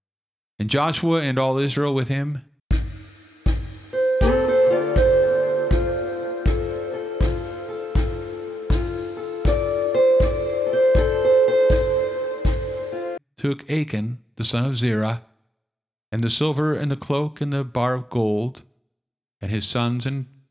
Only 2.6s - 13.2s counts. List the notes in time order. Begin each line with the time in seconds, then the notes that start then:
2.71 kick
3.46 D2, kick
3.93 C5
4.21 C4 A4, kick
4.48 A4 C5
4.66 D3
4.70 F4 D5
4.96 A2 C5, kick
5.71 D3 F4, kick
6.46 D2 A4, kick
6.93 A4
7.21 D3 F4, kick
7.69 A4
7.95 A2, kick
8.70 D3 F4, kick
9.17 A4
9.45 D2 D5, kick
9.94 C5
10.20 D3 D5, kick
10.66 A4
10.73 C5
10.95 A2 A4, kick
11.25 C5
11.48 C5
11.70 D3, kick
12.45 D2, kick
12.92 F4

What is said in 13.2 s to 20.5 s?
took Achan, the son of Zerah, and the silver and the cloak and the bar of gold, and his sons and